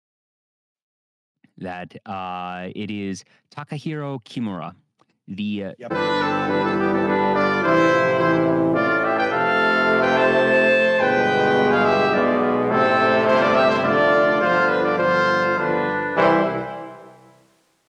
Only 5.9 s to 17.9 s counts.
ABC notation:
X:1
M:3/4
L:1/16
Q:1/4=106
K:C
V:1 name="Trumpet"
B2 A2 B A G A B2 d2 | c4 c2 z2 d2 e g | f4- f g a6 | g4- g f e2 d2 z2 |
A4 c d e c d4 | c2 B d c4 B4 | c2 z8 z2 |]
V:2 name="Flugelhorn"
D2 C2 D C B, C D2 F2 | E4 E2 z2 F2 G B | A4- A B c6 | B4- B _A G2 F2 z2 |
C4 E F G E F4 | F2 D F F4 D4 | E2 z8 z2 |]
V:3 name="French horn" clef=bass
D,4 G,8 | E,2 F,2 E,4 A,4 | A,12 | _A,8 A,4 |
A,8 A,4 | F,4 F,4 F,2 z2 | G,2 z8 z2 |]
V:4 name="Trombone" clef=bass
D,4 E,4 D,4 | C,8 A,,4 | C,12 | B,,8 B,,4 |
C,8 D,4 | D,4 D,4 D,2 z2 | E,2 z8 z2 |]
V:5 name="Bass trombone" clef=bass
G,,,12 | A,,,12 | F,,,12 | G,,,8 B,,,4 |
A,,,4 G,,,4 F,,,4 | G,,,8 G,,,2 z2 | C,,2 z8 z2 |]